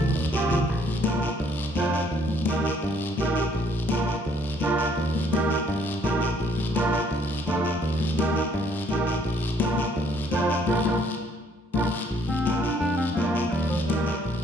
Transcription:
0.00 0.11 C2 loud
0.00 0.29 A4 loud
0.15 0.31 D#2 medium
0.33 0.49 D2 medium
0.33 0.58 C4 medium
0.33 0.58 F4 medium
0.33 0.58 G4 medium
0.33 short guiro medium
0.50 0.67 C2 medium
0.50 low conga medium
0.50 short guiro medium
0.68 1.26 A#1 medium
0.68 high conga soft
0.68 long guiro medium
0.87 high conga medium
1.03 1.29 D4 medium
1.03 1.29 F4 medium
1.03 1.30 A#4 medium
1.03 high conga medium
1.03 short guiro medium
1.22 short guiro medium
1.40 1.69 D2 medium
1.40 high conga soft
1.40 long guiro medium
1.75 2.05 F2 medium
1.75 2.01 D4 medium
1.75 2.01 F4 medium
1.75 2.01 C5 medium
1.75 high conga medium
1.75 short guiro medium
1.94 short guiro medium
2.11 2.69 D#2 medium
2.11 high conga soft
2.11 long guiro medium
2.28 high conga medium
2.46 2.72 D#4 medium
2.46 2.72 G4 medium
2.46 2.73 A#4 medium
2.46 high conga medium
2.46 short guiro medium
2.65 short guiro medium
2.82 3.12 G2 medium
2.82 high conga soft
2.82 long guiro medium
3.18 3.47 A#1 medium
3.18 3.44 D#4 medium
3.18 3.44 G4 medium
3.18 3.44 A#4 medium
3.18 high conga medium
3.18 short guiro medium
3.36 short guiro medium
3.53 4.11 A#1 medium
3.53 high conga soft
3.53 long guiro medium
3.89 4.15 D4 medium
3.89 4.15 F4 medium
3.89 4.15 A#4 medium
3.89 high conga medium
3.89 short guiro medium
4.07 short guiro medium
4.25 4.55 D2 medium
4.25 high conga soft
4.25 long guiro medium
4.60 4.90 D2 medium
4.60 4.86 D4 medium
4.60 4.86 F4 medium
4.60 4.87 A#4 loud
4.60 high conga medium
4.60 short guiro medium
4.78 short guiro medium
4.96 5.54 D#2 medium
4.96 high conga soft
4.96 long guiro medium
5.15 high conga medium
5.32 5.57 D#4 medium
5.32 5.58 G4 medium
5.32 5.58 A#4 medium
5.32 high conga loud
5.32 short guiro medium
5.50 short guiro medium
5.68 5.97 G2 medium
5.68 high conga soft
5.68 long guiro medium
6.03 6.32 A#1 medium
6.03 6.28 D#4 medium
6.03 6.29 G4 medium
6.03 6.29 A#4 medium
6.03 high conga medium
6.03 short guiro medium
6.21 short guiro medium
6.39 6.97 A#1 medium
6.39 high conga soft
6.39 long guiro medium
6.58 high conga medium
6.75 7.00 D4 medium
6.75 7.00 F4 medium
6.75 7.01 A#4 medium
6.75 high conga medium
6.75 short guiro medium
6.93 short guiro medium
7.11 7.40 D2 medium
7.11 high conga soft
7.11 long guiro medium
7.46 7.76 F2 medium
7.46 7.72 D4 medium
7.46 7.72 F4 medium
7.46 7.72 A4 medium
7.46 high conga medium
7.46 short guiro medium
7.65 short guiro medium
7.82 8.39 D#2 medium
7.82 high conga soft
7.82 long guiro medium
8.01 high conga medium
8.18 8.43 D#4 medium
8.18 8.43 G4 medium
8.18 8.43 A#4 medium
8.18 high conga loud
8.18 short guiro medium
8.36 short guiro medium
8.54 8.82 G2 medium
8.54 high conga soft
8.54 long guiro medium
8.89 9.19 A#1 medium
8.89 9.14 D#4 medium
8.89 9.15 G4 medium
8.89 9.15 A#4 medium
8.89 high conga medium
8.89 short guiro medium
9.07 short guiro medium
9.24 9.82 A#1 medium
9.24 high conga soft
9.24 long guiro medium
9.60 9.86 D4 medium
9.60 9.86 F4 medium
9.60 9.86 A#4 medium
9.60 high conga loud
9.60 short guiro medium
9.78 high conga medium
9.78 short guiro medium
9.96 10.25 D2 medium
9.96 high conga soft
9.96 long guiro medium
10.31 10.61 F2 medium
10.31 10.57 D4 medium
10.31 10.57 F4 medium
10.31 10.57 C5 medium
10.31 high conga medium
10.31 short guiro medium
10.50 short guiro medium
10.67 10.81 A#1 loud
10.67 10.80 D4 loud
10.67 10.80 F4 medium
10.67 10.79 A#4 loud
10.67 high conga medium
10.67 long guiro medium
10.85 10.99 A#1 loud
10.85 10.97 D4 medium
10.85 10.97 F4 medium
10.85 10.97 A#4 medium
10.85 high conga medium
10.85 long guiro medium
11.74 11.88 A#1 medium
11.74 11.86 D4 medium
11.74 11.87 F4 medium
11.74 11.87 A#4 medium
11.74 high conga medium
11.74 long guiro medium
12.09 12.68 A#1 medium
12.09 high conga soft
12.09 long guiro medium
12.28 12.63 C4 medium
12.28 high conga medium
12.45 12.71 D4 medium
12.45 12.71 F4 medium
12.45 12.71 A#4 medium
12.45 high conga medium
12.45 short guiro medium
12.61 12.78 D4 medium
12.61 high conga medium
12.61 short guiro medium
12.79 13.10 F2 medium
12.79 12.96 D4 loud
12.79 high conga soft
12.79 long guiro medium
12.97 13.06 C4 medium
13.14 13.46 F2 medium
13.14 13.52 A#3 medium
13.14 13.42 D4 medium
13.14 13.42 F4 medium
13.14 13.43 A#4 medium
13.14 high conga medium
13.14 short guiro medium
13.35 short guiro medium
13.50 14.10 D#2 medium
13.50 13.69 G3 medium
13.50 high conga soft
13.50 long guiro medium
13.69 13.78 F3 medium
13.69 high conga medium
13.87 14.43 G3 medium
13.87 14.14 D#4 medium
13.87 14.14 G4 medium
13.87 14.14 A#4 medium
13.87 high conga medium
13.87 short guiro medium
14.06 high conga medium
14.06 short guiro medium
14.24 14.43 A#1 medium
14.24 high conga soft
14.24 long guiro medium

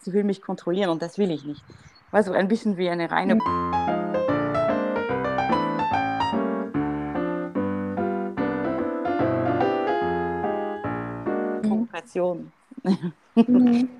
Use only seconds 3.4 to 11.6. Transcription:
3.46 3.81 F2 medium
3.46 3.72 C6 medium
3.73 3.86 G#5 loud
3.87 4.15 F3 medium
3.87 4.15 G#3 medium
3.87 4.16 D#4 medium
3.87 4.13 F5 medium
4.14 4.28 C5 medium
4.28 4.63 A#1 medium
4.28 4.63 D3 medium
4.28 4.54 D5 medium
4.54 4.68 E5 loud
4.67 4.96 G#3 medium
4.67 4.97 A#3 medium
4.67 4.97 C4 medium
4.67 4.97 D4 medium
4.67 4.95 C5 medium
4.96 5.09 A#4 medium
5.09 5.45 C2 medium
5.09 5.23 B4 medium
5.24 5.37 D5 medium
5.38 5.51 G5 loud
5.49 5.78 E3 medium
5.49 5.78 A3 medium
5.49 5.78 B3 medium
5.49 5.78 C4 medium
5.49 5.78 D4 medium
5.49 5.77 B5 loud
5.79 5.92 A5 loud
5.91 6.27 A1 medium
5.91 6.18 G5 loud
6.20 6.28 A#5 loud
6.32 6.60 G3 medium
6.32 6.61 A3 medium
6.32 6.61 A#3 medium
6.32 6.61 C#4 medium
6.74 7.09 D2 medium
6.74 7.09 D3 medium
7.14 7.43 F3 medium
7.14 7.43 C4 medium
7.14 7.43 D4 medium
7.55 7.91 G2 medium
7.55 7.91 B3 medium
7.97 8.25 G3 medium
7.97 8.25 B3 medium
7.97 8.25 F4 medium
8.37 8.73 C2 medium
8.37 8.64 B3 medium
8.37 8.63 D4 medium
8.65 8.77 C4 medium
8.65 8.77 E4 medium
8.78 9.07 B3 medium
8.78 9.07 C4 soft
8.78 9.06 D4 soft
8.78 9.07 E4 medium
9.05 9.20 D4 medium
9.05 9.20 F4 medium
9.19 9.55 G1 medium
9.19 9.55 B2 medium
9.19 9.45 C4 medium
9.19 9.47 E4 medium
9.46 9.59 D4 medium
9.46 9.61 F4 medium
9.60 9.89 B3 medium
9.60 9.89 C4 medium
9.60 9.89 D4 medium
9.60 9.89 E4 medium
9.60 9.86 G4 loud
9.87 10.42 F4 medium
9.87 11.07 G#4 medium
10.01 10.37 F2 medium
10.43 10.71 G#3 soft
10.43 10.72 D#4 soft
10.43 10.72 F4 soft
10.43 10.72 G4 medium
10.84 11.20 A#1 medium
11.26 11.54 G#3 medium
11.26 11.54 A#3 soft
11.26 11.54 D4 soft
11.26 11.55 F#4 medium

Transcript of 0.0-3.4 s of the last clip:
sie will mich kontrollieren und das will ich nicht war so ein bisschen wie eine reine mhm.